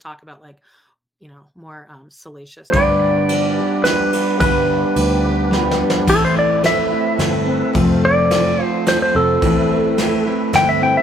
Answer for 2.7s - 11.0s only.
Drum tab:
CC |------------------|------------------|x-----------------|------------------|
RD |x-----x-----x--x--|x-----x-----------|------x-----x-----|x-----x-----x-----|
SD |------------o-----|------------o-o-o-|------o-----o-----|------o-----o-----|
BD |o-----------------|o-----------------|o-----------------|o-----------------|

CC |------------------|
RD |x-----x-----x-----|
SD |------o-----o-----|
BD |o-----------------|